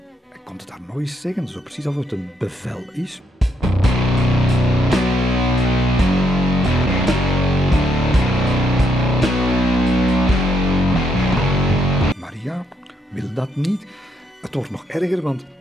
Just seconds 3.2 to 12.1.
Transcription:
3.41 kick, closed hi-hat
3.62 B0 B1 F#2, closed hi-hat
3.84 B0 B1 F#2 B2, kick, closed hi-hat
4.17 closed hi-hat
4.49 closed hi-hat
4.92 B1 B2 F#3 B3, snare, closed hi-hat
5.58 closed hi-hat
5.99 F#1 F#2 C#3 F#3, kick, closed hi-hat
6.64 E1 E2 B2, closed hi-hat
6.85 B0 B1 F#2
7.07 F#1 F#2 C#3 F#3, snare, closed hi-hat
7.72 D1 D2 A2 D3, kick, closed hi-hat
8.14 B0 B1 F#2 B2, kick, closed hi-hat
8.47 closed hi-hat
8.79 kick, closed hi-hat
9.21 B1 B2 F#3 B3, snare, closed hi-hat
9.87 closed hi-hat
10.08 closed hi-hat
10.29 F#1 F#2 C#3 F#3, kick, snare
10.94 E1 E2 B2, high tom
11.15 B0 B1 F#2
11.36 F#1 F#2 C#3 F#3, mid tom
11.70 mid tom
12.01 D1 D2 A2 D3, floor tom

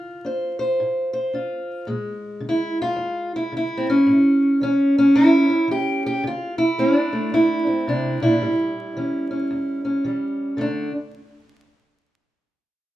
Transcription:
Already playing: D3 F4
0.25 D4 C5
0.59 C5
0.80 A2
1.13 C5
1.33 D4 F4
1.87 A#2 G#3
2.40 D3
2.49 E4
2.82 F4
2.96 F2
3.36 E4
3.52 D3
3.57 E4
3.77 C4
3.90 C#4
4.06 A2
4.61 E3 C#4
4.98 C#4
5.15 E2 E4
5.50 C#4
5.68 E3 G4
6.06 G4
6.23 D3 F4
6.58 E4
6.78 A3 D4
7.13 A3
7.32 A2 E4
7.67 C4
7.87 C3 D4
8.21 A#2 E4
8.42 A2 G3
8.97 E3 C#4
9.31 C#4
9.51 E2
9.85 C#4
10.04 E3 G3
10.57 D3 A3
10.61 D4

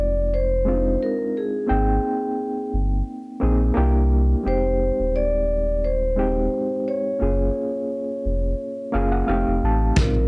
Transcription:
Already playing: F1 G#3 C4 D#4 F4 D5
0.34 C5
0.65 G#3 C4 D4 F4
0.74 D#4
1.03 A#4
1.37 G#4
1.66 G#1 A#3 C4 D#4 G5
2.73 G1
3.40 A#1 A#3 C4 D#4 G#4
3.74 C2 A#3 D4 E4 G4
4.43 F1 G#3 C4 D#4 G4
4.48 C5
5.00 D#1
5.16 D5
5.84 C5
6.16 G#3 C4 D#4 G4
6.88 C#5
7.19 F#1 A#3 C#4 F4 G#4
8.26 F1
8.92 F#1 A#3 C#4 F4 G#4 F5
9.12 F#5
9.27 F1 G#3 C4 D#4 G4 F5
9.33 A3
9.48 F1
9.63 A1 A5
9.96 A#1 G#3 F4 A#4, kick, closed hi-hat

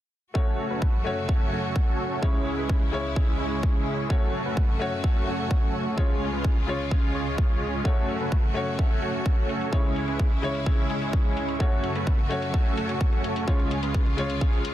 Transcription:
0.34 F#2 C#3 A3 C#4 F#4 A4 C#5, kick
0.70 A3 C#4 F#4 A4 B4
0.82 kick
1.04 A3 C#4 F#4 C#5
1.29 A3 C#4 F#4 A4 E5, kick
1.52 A3 C#4 F#4 A4 C#5
1.76 kick
2.21 C#2 C#3 G#3 C#4 E4 C#5, kick
2.58 G#3 C#4 E4 G#4 B4
2.69 kick
2.92 C#3 G#3 C#4 E4 C#5
3.16 G#3 C#4 E4 G#4 E5, kick
3.40 G#3 C#4 E4 G#4 C#5
3.63 kick
4.09 F#2 A3 C#4 F#4 C#5, kick
4.45 A3 C#4 F#4 A4 B4
4.57 kick
4.79 A3 C#4 F#4 C#5
5.04 A3 C#4 F#4 A4 E5, kick
5.27 A3 C#4 F#4 A4 C#5
5.51 kick
5.97 C#2 C#3 G#3 C#4 F4 C#5, kick
6.33 G#3 C#4 F4 G#4 B4
6.44 kick
6.67 C#3 G#3 C#4 F4 C#5
6.91 G#3 C#4 F4 G#4 F5, kick
7.15 G#3 C#4 F4 G#4 C#5
7.38 kick
7.84 F#2 A3 C#4 F#4 A4 C#5, kick
7.97 closed hi-hat
8.09 closed hi-hat
8.20 A3 C#4 F#4 A4 B4, closed hi-hat
8.32 kick, closed hi-hat
8.44 closed hi-hat
8.54 A3 C#4 F#4 C#5, closed hi-hat
8.67 closed hi-hat
8.79 A3 C#4 F#4 A4 E5, kick, closed hi-hat
8.91 closed hi-hat
9.02 A3 C#4 F#4 A4 C#5, closed hi-hat
9.14 closed hi-hat
9.26 kick, closed hi-hat
9.38 closed hi-hat
9.49 closed hi-hat
9.61 closed hi-hat
9.71 C#2 C#3 G#3 C#4 E4 G#4 C#5, kick, closed hi-hat
9.84 closed hi-hat
9.96 closed hi-hat
10.08 G#3 C#4 E4 G#4 B4, closed hi-hat
10.19 kick, closed hi-hat
10.31 closed hi-hat
10.42 C#3 G#3 C#4 E4 C#5, closed hi-hat
10.55 closed hi-hat
10.66 G#3 C#4 E4 G#4 E5, kick, closed hi-hat
10.78 closed hi-hat
10.90 G#3 C#4 E4 G#4 C#5, closed hi-hat
11.02 closed hi-hat
11.13 kick, closed hi-hat
11.25 closed hi-hat
11.37 closed hi-hat
11.49 closed hi-hat
11.59 F#2 A3 C#4 F#4 A4 C#5, kick, closed hi-hat
11.72 closed hi-hat
11.84 closed hi-hat
11.95 A3 C#4 F#4 A4 B4, closed hi-hat
12.07 kick, closed hi-hat
12.19 closed hi-hat
12.29 A3 C#4 F#4 C#5, closed hi-hat
12.42 closed hi-hat
12.54 A3 C#4 F#4 A4 E5, kick, closed hi-hat
12.66 closed hi-hat
12.77 A3 C#4 F#4 A4 C#5, closed hi-hat
12.89 closed hi-hat
13.01 kick, closed hi-hat
13.13 closed hi-hat
13.24 closed hi-hat
13.36 closed hi-hat
13.46 C#2 C#3 G#3 C#4 F4 G#4 C#5, kick, closed hi-hat
13.59 closed hi-hat
13.71 closed hi-hat
13.83 G#3 C#4 F4 G#4 B4, closed hi-hat
13.94 kick, closed hi-hat
14.06 closed hi-hat
14.17 C#3 G#3 C#4 F4 C#5, closed hi-hat
14.30 closed hi-hat
14.41 G#3 C#4 F4 G#4 F5, kick, closed hi-hat
14.53 closed hi-hat
14.65 closed hi-hat

